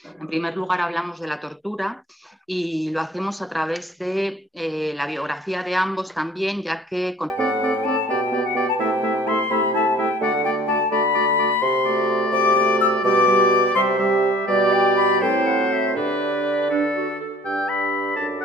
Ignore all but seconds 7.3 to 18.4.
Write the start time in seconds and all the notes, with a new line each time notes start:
7.37 A2 C4 A4 D5 F#5
7.62 C4 A4 D5
7.74 G5
7.84 C4 A4 D5 A5
8.08 B2 B3 G4 D5 G5
8.32 B3 G4 D5
8.44 F#5
8.55 B3 G4 D5 G5
8.68 A5
8.79 C3 A3 E4 E5 G5
9.03 A3 E4 E5
9.26 A3 E4 E5 C6
9.50 C3 A3 E4 E5 B5
9.73 A3 E4 E5 A5
9.97 A3 E4 E5 G5
10.20 D3 A3 F#4 D5 F#5
10.43 A3 F#4 D5 G5
10.67 A3 F#4 D5 A5
10.91 D3 A3 F#4 D5 B5
11.15 A3 F#4 D5
11.38 A3 F#4 D5
11.62 C3 C6
11.84 A3 F#4 D5
12.32 C3 D6
12.56 A3 F#4 D5
12.81 E6
13.03 B2 G3 G4 D5 D6
13.27 G3 G4 D5
13.75 C3 G3 G4 E5 C6
13.99 G3 G4 E5
14.47 B2 G3 G4 D5
14.72 G5
14.96 B5
15.21 A2 C4 E4 C5 G5
15.46 F#5
15.60 F#4
15.72 E5
15.95 D3 D4 G4 B4 D5
16.70 D4 A4
16.96 F#4
17.21 A4
17.43 G2 D4 G4 G5 E6
17.68 B5
18.16 F#2 D4 A4 A5 D6
18.41 F#5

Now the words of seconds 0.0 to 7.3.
En primer lugar, hablamos de la tortura y lo hacemos a través de eh, la biografía de ambos también, ya que con